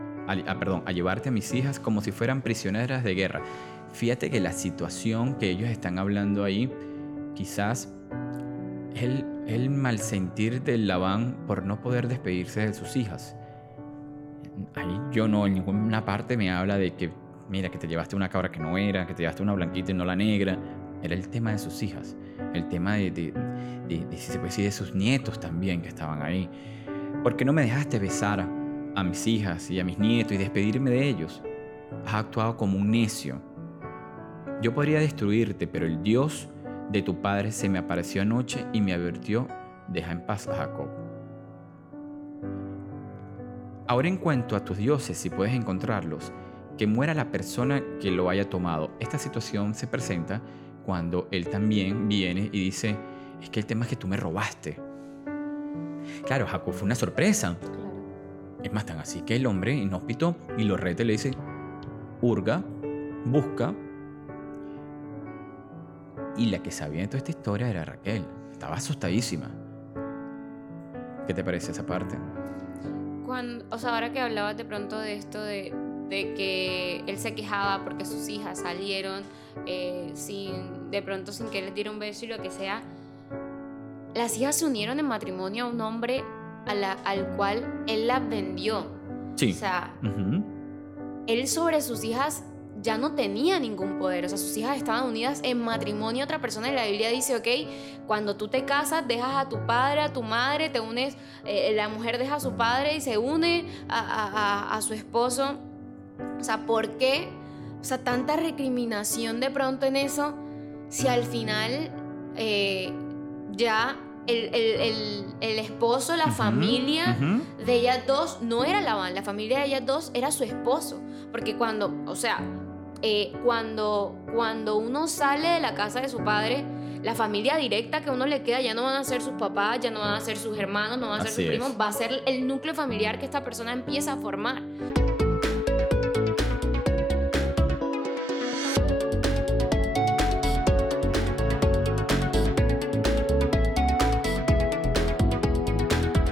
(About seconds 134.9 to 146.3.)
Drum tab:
HH |x-x-x-x-x-x-x-x-|x-x-x-x---------|xxxxxxxxxxxxxxox|xxxxxxxxxxxxxxox|
CP |----------------|----------------|------------x---|------------x---|
SD |----o-------o---|----o-----------|----o-------o---|----o-------o---|
BD |o-o-----o-------|o-----o---------|o-------o-------|o-------o-------|

HH |xxxxxxxxxxxxxxox|xxxxxxxxxxxxxxxx|
CP |------------x---|------------x---|
SD |----o-------o---|----o-------o---|
BD |o-------o-------|o-----o-o-----o-|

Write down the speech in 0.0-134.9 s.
a, perdón, a llevarte a mis hijas como si fueran prisioneras de guerra? Fíjate que la situación que ellos están hablando ahí, quizás el, el mal sentir del Labán por no poder despedirse de sus hijas. Ahí yo no, en ninguna parte me habla de que, mira, que te llevaste una cabra que no era, que te llevaste una blanquita y no la negra. Era el tema de sus hijas, el tema de, de, de, decir, de sus nietos también que estaban ahí. ¿Por qué no me dejaste besar a mis hijas y a mis nietos y despedirme de ellos? Has actuado como un necio. Yo podría destruirte, pero el Dios de tu padre se me apareció anoche y me advirtió, deja en paz a Jacob. Ahora en cuanto a tus dioses, si puedes encontrarlos, que muera la persona que lo haya tomado. Esta situación se presenta cuando él también viene y dice, es que el tema es que tú me robaste. Claro, Jacob fue una sorpresa. Es más, tan así que el hombre inhóspito y lo rete le dice, hurga, busca. Y la que sabía de toda esta historia era Raquel. Estaba asustadísima. ¿Qué te parece esa parte? Cuando, o sea, ahora que hablabas de pronto de esto de, que él se quejaba porque sus hijas salieron eh, sin, de pronto sin que les diera un beso y lo que sea, las hijas se unieron en matrimonio a un hombre al cual él las vendió. Sí. O sea, él sobre sus hijas ya no tenía ningún poder. O sea, sus hijas estaban unidas en matrimonio a otra persona. Y la Biblia dice, ok, cuando tú te casas, dejas a tu padre, a tu madre, te unes, eh, la mujer deja a su padre y se une a, su esposo. O sea, ¿por qué? O sea, tanta recriminación de pronto en eso, si al final eh, ya el, esposo, la familia de ellas dos no era la la familia de ellas dos era su esposo. Porque cuando, o sea, eh, cuando, cuando uno sale de la casa de su padre, la familia directa que uno le queda ya no van a ser sus papás, ya no van a ser sus hermanos, no van a ser sus primos, va a ser el núcleo familiar que esta persona empieza a formar.